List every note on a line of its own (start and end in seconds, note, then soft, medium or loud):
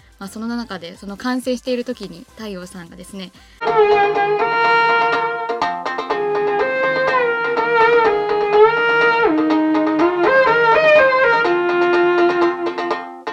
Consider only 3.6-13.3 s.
3.67 3.86 A#3 medium
3.67 3.86 F4 medium
3.67 4.13 G#4 loud
3.91 4.01 A#3 medium
3.91 4.01 F4 medium
4.03 4.13 A#3 medium
4.03 4.13 F4 medium
4.15 4.35 A#3 medium
4.15 4.35 F4 medium
4.15 4.42 G#4 medium
4.39 4.49 A#3 medium
4.39 4.50 F4 medium
4.39 5.38 A#4 medium
4.52 4.62 A#3 soft
4.52 4.62 F4 soft
4.64 4.84 A#3 medium
4.64 4.84 F4 medium
4.89 4.98 A#3 medium
4.89 4.99 F4 medium
5.01 5.11 A#3 medium
5.01 5.11 F4 medium
5.12 5.42 A#3 loud
5.12 5.42 F4 loud
5.49 5.59 A#3 medium
5.49 5.59 F4 medium
5.61 5.81 F3 loud
5.61 5.81 C4 medium
5.85 5.96 F3 medium
5.85 5.96 C4 medium
5.98 6.08 F3 medium
5.98 6.08 C4 medium
6.10 6.30 F3 medium
6.10 6.30 C4 medium
6.10 6.62 G#4 medium
6.35 6.45 F3 medium
6.35 6.45 C4 medium
6.47 6.57 F3 medium
6.47 6.57 C4 medium
6.59 6.79 F3 medium
6.59 6.79 C4 medium
6.59 7.10 C5 medium
6.83 6.93 F3 medium
6.83 6.93 C4 medium
6.96 7.06 F3 medium
6.96 7.06 C4 medium
7.07 7.37 F3 medium
7.07 7.37 C4 medium
7.07 7.57 A#4 medium
7.44 7.54 F3 medium
7.44 7.54 C4 medium
7.57 7.76 D#3 medium
7.57 7.76 A#3 medium
7.57 8.07 A#4 medium
7.80 7.90 D#3 medium
7.80 7.91 A#3 medium
7.93 8.03 D#3 medium
7.93 8.03 A#3 medium
8.04 8.24 D#3 medium
8.04 8.24 A#3 medium
8.04 8.55 G#4 medium
8.29 8.39 D#3 medium
8.29 8.39 A#3 medium
8.41 8.51 D#3 medium
8.41 8.51 A#3 medium
8.53 8.73 D#3 medium
8.53 8.73 A#3 medium
8.53 9.30 A#4 loud
8.77 8.87 D#3 medium
8.77 8.87 A#3 medium
8.89 8.99 D#3 medium
8.89 9.00 A#3 medium
9.01 9.31 D#3 medium
9.01 9.31 A#3 medium
9.28 10.03 D#4 medium
9.38 9.48 D#3 medium
9.38 9.48 A#3 medium
9.50 9.70 G#3 medium
9.50 9.70 D#4 medium
9.74 9.85 G#3 medium
9.74 9.85 D#4 medium
9.86 9.97 G#3 medium
9.86 9.97 D#4 medium
9.99 10.19 G#3 medium
9.99 10.19 D#4 medium
9.99 10.28 F4 medium
10.23 10.33 G#3 medium
10.23 10.33 D#4 medium
10.23 10.49 C5 loud
10.35 10.45 G#3 medium
10.35 10.45 D#4 soft
10.47 10.67 G#3 medium
10.47 10.67 D#4 medium
10.47 10.76 A#4 medium
10.72 10.82 G#3 medium
10.72 10.82 D#4 medium
10.72 11.00 D#5 loud
10.84 10.94 G#3 medium
10.84 10.94 D#4 medium
10.95 11.25 G#3 medium
10.95 11.25 D#4 medium
10.95 11.25 C5 medium
11.24 11.47 A#4 medium
11.32 11.43 G#3 medium
11.32 11.43 D#4 medium
11.44 11.64 F3 medium
11.44 11.64 C4 medium
11.44 12.88 F4 medium
11.69 11.79 F3 medium
11.69 11.79 C4 medium
11.81 11.91 F3 medium
11.81 11.91 C4 medium
11.93 12.13 F3 medium
11.93 12.13 C4 loud
12.18 12.28 F3 medium
12.18 12.28 C4 medium
12.29 12.39 F3 medium
12.29 12.39 C4 medium
12.41 12.61 F3 medium
12.41 12.61 C4 medium
12.66 12.76 F3 medium
12.66 12.76 C4 medium
12.78 12.88 F3 medium
12.78 12.88 C4 medium
12.91 13.20 F3 loud
12.91 13.20 C4 loud
13.27 13.33 F3 medium
13.27 13.33 C4 medium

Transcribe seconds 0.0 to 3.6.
まあ、その中でその完成している時に太陽さんがですね